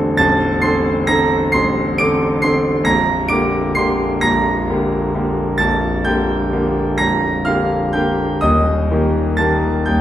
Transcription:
0.00 0.19 A0 medium
0.00 0.19 A1 medium
0.00 0.64 D3 medium
0.00 0.64 C4 medium
0.00 0.65 A4 medium
0.00 0.11 F#5 medium
0.00 0.14 F#6 loud
0.17 0.62 A0 medium
0.17 0.62 A1 medium
0.17 0.60 A5 medium
0.17 0.62 A6 loud
0.61 1.04 D3 soft
0.61 1.05 C4 soft
0.61 1.05 A4 soft
0.61 1.05 C6 medium
0.61 1.07 C7 medium
1.07 1.50 D3 medium
1.07 1.50 C4 soft
1.07 1.50 A4 medium
1.07 1.50 A#5 medium
1.07 1.53 A#6 loud
1.52 1.98 A0 medium
1.52 1.98 A1 medium
1.52 1.96 C6 medium
1.52 1.98 C7 loud
1.98 2.40 D3 soft
1.98 2.40 C4 medium
1.98 2.40 A4 medium
1.98 2.41 D6 medium
1.98 2.43 D7 loud
2.42 2.83 D3 soft
2.42 2.84 C4 soft
2.42 2.84 A4 medium
2.42 2.84 C6 medium
2.42 2.86 C7 medium
2.84 3.30 A#0 medium
2.84 3.28 A#1 medium
2.84 3.28 A#5 medium
2.84 3.30 A#6 medium
3.28 3.72 D3 soft
3.28 3.73 A#3 soft
3.28 3.73 G4 medium
3.28 3.72 D6 medium
3.28 3.75 D7 medium
3.75 4.20 D3 soft
3.75 4.20 A#3 soft
3.75 4.20 G4 soft
3.75 4.20 C6 medium
3.75 4.22 C7 medium
4.21 4.68 A#0 medium
4.21 4.68 A#1 medium
4.21 5.57 A#5 medium
4.21 5.60 A#6 medium
4.70 5.12 D3 soft
4.70 5.12 A#3 soft
4.70 5.12 G4 soft
5.14 5.56 D3 soft
5.14 5.57 A#3 soft
5.14 5.57 G4 soft
5.58 6.05 A#0 medium
5.58 6.05 A#1 medium
5.58 6.03 A5 medium
5.58 6.05 A6 medium
6.05 6.49 D3 soft
6.05 6.49 A#3 soft
6.05 6.49 G4 soft
6.05 6.95 G5 medium
6.05 6.98 G6 medium
6.53 6.95 D3 soft
6.53 6.96 A#3 soft
6.53 6.96 G4 soft
6.98 7.46 A#0 medium
6.98 7.46 A#1 soft
6.98 7.43 A#5 medium
6.98 7.46 A#6 medium
7.45 7.91 D3 soft
7.45 7.91 A#3 soft
7.45 7.91 G4 soft
7.45 7.91 F5 medium
7.45 7.94 F6 medium
7.93 8.38 D3 soft
7.93 8.39 A#3 soft
7.93 8.39 G4 soft
7.93 8.38 G5 medium
7.93 8.41 G6 medium
8.41 8.89 D#1 medium
8.41 8.89 D#2 medium
8.41 9.35 D#5 medium
8.41 9.39 D#6 medium
8.91 9.36 D#3 soft
8.91 9.36 A#3 soft
8.91 9.36 G4 soft
9.37 9.84 D#3 soft
9.37 9.85 A#3 soft
9.37 9.85 G4 soft
9.37 9.84 A5 medium
9.37 9.87 A6 medium
9.86 10.01 D#1 soft
9.86 10.01 D#2 soft
9.86 10.01 G5 medium
9.86 10.01 G6 medium

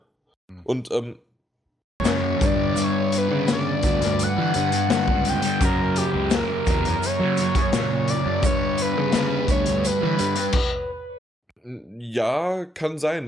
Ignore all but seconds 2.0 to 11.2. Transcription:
2.00 2.37 F#2 medium
2.00 2.22 C#3 medium
2.00 2.38 F#3 medium
2.00 2.19 F#3 loud
2.00 2.38 C#4 medium
2.00 2.48 C#5 loud
2.00 2.38 A#5 medium
2.05 2.32 F#2 medium
2.05 snare loud
2.05 closed hi-hat medium
2.05 shaker loud
2.20 2.38 C#3 medium
2.20 2.38 F#3 medium
2.37 2.72 G2 medium
2.37 2.57 D3 medium
2.37 2.55 G3 medium
2.37 5.57 B3 medium
2.37 5.57 B4 medium
2.37 kick loud
2.41 3.31 G2 medium
2.41 5.58 G3 medium
2.41 closed hi-hat medium
2.41 shaker medium
2.46 2.85 D5 medium
2.56 2.74 D3 medium
2.56 2.75 G3 medium
2.73 3.45 G2 medium
2.73 3.28 D3 medium
2.73 3.27 G3 medium
2.73 closed hi-hat medium
2.73 shaker loud
2.84 3.19 C#5 loud
3.12 closed hi-hat medium
3.12 shaker medium
3.18 3.51 B4 medium
3.28 3.72 C#3 medium
3.28 3.47 D3 medium
3.28 3.48 G3 medium
3.46 3.82 G2 medium
3.46 3.83 D3 medium
3.46 3.84 G3 medium
3.46 snare loud
3.46 closed hi-hat medium
3.46 shaker medium
3.53 4.24 D5 medium
3.83 4.24 D2 medium
3.83 4.36 G2 medium
3.83 4.01 D3 medium
3.83 4.00 G3 medium
3.83 kick medium
3.83 closed hi-hat medium
3.83 shaker medium
4.01 muted distorted electric guitar stroke soft
4.01 snare soft
4.01 closed hi-hat medium
4.19 5.31 F#5 loud
4.19 closed hi-hat medium
4.19 shaker medium
4.37 4.54 D3 medium
4.37 4.51 E3 medium
4.37 4.56 G3 medium
4.54 4.87 G2 medium
4.54 5.09 G2 medium
4.54 4.71 D3 medium
4.54 4.70 G3 medium
4.54 closed hi-hat medium
4.72 muted distorted electric guitar stroke soft
4.72 closed hi-hat medium
4.89 5.42 G2 medium
4.89 5.08 D3 medium
4.89 5.06 G3 medium
4.89 snare loud
4.89 closed hi-hat medium
4.89 shaker medium
5.07 5.35 C#2 medium
5.07 5.44 D3 medium
5.07 5.41 G3 medium
5.07 kick medium
5.25 closed hi-hat medium
5.25 shaker medium
5.29 5.63 G5 loud
5.42 5.60 D3 medium
5.42 5.58 G3 medium
5.42 closed hi-hat medium
5.59 6.31 F#2 medium
5.59 6.01 F#2 medium
5.59 6.14 C#3 medium
5.59 8.41 C#3 medium
5.59 6.12 F#3 medium
5.59 8.41 A#3 medium
5.59 8.40 A#4 medium
5.59 kick medium
5.59 closed hi-hat medium
5.59 shaker medium
5.65 5.99 A#4 loud
5.96 6.37 G4 medium
5.96 closed hi-hat medium
5.96 shaker medium
6.13 6.41 C#2 medium
6.13 6.32 C#3 medium
6.13 6.34 F#3 medium
6.31 6.66 F#2 medium
6.31 6.68 C#3 medium
6.31 snare loud
6.31 closed hi-hat medium
6.31 shaker medium
6.35 6.69 F#3 loud
6.35 7.07 A#4 medium
6.67 6.94 E2 medium
6.67 7.20 F#2 medium
6.67 6.85 C#3 medium
6.67 6.85 F#3 medium
6.67 kick medium
6.67 closed hi-hat medium
6.67 shaker medium
6.85 muted distorted electric guitar stroke soft
6.85 closed hi-hat medium
7.03 8.11 C#5 loud
7.03 closed hi-hat medium
7.03 shaker medium
7.19 7.38 C#3 medium
7.19 7.47 F#3 medium
7.19 7.40 F#3 medium
7.37 7.71 F#2 medium
7.37 7.54 C#3 medium
7.37 7.54 F#3 medium
7.37 closed hi-hat soft
7.37 shaker medium
7.55 muted distorted electric guitar stroke medium
7.55 kick medium
7.55 closed hi-hat medium
7.72 8.25 F#2 medium
7.72 8.13 A#2 medium
7.72 7.89 C#3 medium
7.72 7.87 F#3 medium
7.72 snare loud
7.72 closed hi-hat medium
7.72 shaker medium
7.88 8.25 C#3 medium
7.88 8.22 F#3 medium
8.08 8.44 D5 loud
8.08 closed hi-hat medium
8.08 shaker medium
8.23 8.39 F#2 medium
8.23 8.42 C#3 medium
8.23 8.40 F#3 medium
8.42 9.11 G2 medium
8.42 8.97 G2 medium
8.42 8.95 D3 medium
8.42 10.52 G3 medium
8.42 8.93 G3 loud
8.42 10.52 B3 medium
8.42 10.52 B4 medium
8.42 8.83 C#5 loud
8.42 kick loud
8.42 closed hi-hat medium
8.42 shaker loud
8.78 closed hi-hat medium
8.78 shaker medium
8.82 9.51 B4 loud
8.94 9.37 C#3 medium
8.94 9.12 D3 medium
8.94 9.14 G3 medium
9.12 9.47 G2 medium
9.12 9.49 D3 medium
9.12 9.50 G3 medium
9.12 snare loud
9.12 closed hi-hat medium
9.12 shaker medium
9.48 9.89 D2 medium
9.48 10.01 G2 medium
9.48 9.66 D3 medium
9.48 9.66 G3 medium
9.48 9.88 C#5 medium
9.48 kick medium
9.48 closed hi-hat medium
9.48 shaker medium
9.66 muted distorted electric guitar stroke soft
9.66 closed hi-hat medium
9.85 10.91 B4 medium
9.85 closed hi-hat medium
9.85 shaker medium
10.00 10.18 D3 medium
10.00 10.16 E3 medium
10.00 10.18 G3 medium
10.17 10.51 G2 medium
10.17 10.46 G2 medium
10.17 10.34 D3 medium
10.17 10.34 G3 medium
10.17 closed hi-hat medium
10.17 shaker medium
10.35 muted distorted electric guitar stroke soft
10.35 closed hi-hat medium
10.53 kick loud
10.53 crash medium

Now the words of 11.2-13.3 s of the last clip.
ja, kann sein.